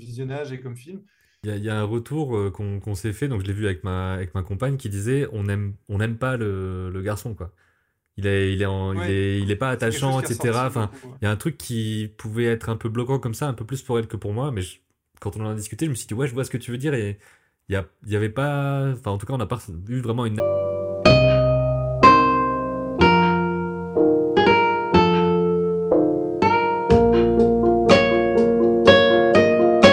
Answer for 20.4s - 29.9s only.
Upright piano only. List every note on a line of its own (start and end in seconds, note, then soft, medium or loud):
20.40 21.00 G3 medium
20.40 21.01 F4 soft
20.40 21.01 G4 soft
20.40 21.01 B4 soft
21.05 22.94 C3 soft
22.01 22.95 C4 soft
22.01 22.96 D#4 soft
22.01 22.96 A#4 soft
22.98 24.89 F3 medium
23.95 24.90 D#4 soft
23.95 24.91 F4 soft
23.95 24.91 A#4 soft
24.92 26.86 F3 soft
25.91 26.87 D#4 soft
25.91 26.87 F4 soft
25.91 26.88 C5 soft
26.89 27.36 A#3 medium
27.14 27.61 F4 soft
27.37 27.85 A#3 medium
27.63 28.09 F4 soft
27.86 28.34 A#3 soft
28.11 28.58 F4 soft
28.35 28.84 A#3 medium
28.60 29.09 F4 soft
28.86 29.33 A#3 medium
29.10 29.58 F4 medium
29.35 29.81 A#3 soft
29.59 29.93 F4 medium
29.83 29.93 A#3 soft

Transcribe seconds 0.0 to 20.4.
visionnage et comme film. Il y a, il y a un retour euh, qu'on s'est fait, donc je l'ai vu avec ma, avec ma compagne qui disait on aime, on n'aime pas le, le garçon, quoi. Il est, il est, en- il est, il est pas attachant, etc. Enfin, beaucoup, ouais. il y a un truc qui pouvait être un peu bloquant comme ça, un peu plus pour elle que pour moi, mais je- quand on en a discuté, je me suis dit, ouais, je vois ce que tu veux dire, et il y il avait pas, enfin, en tout cas, on n'a pas eu vraiment une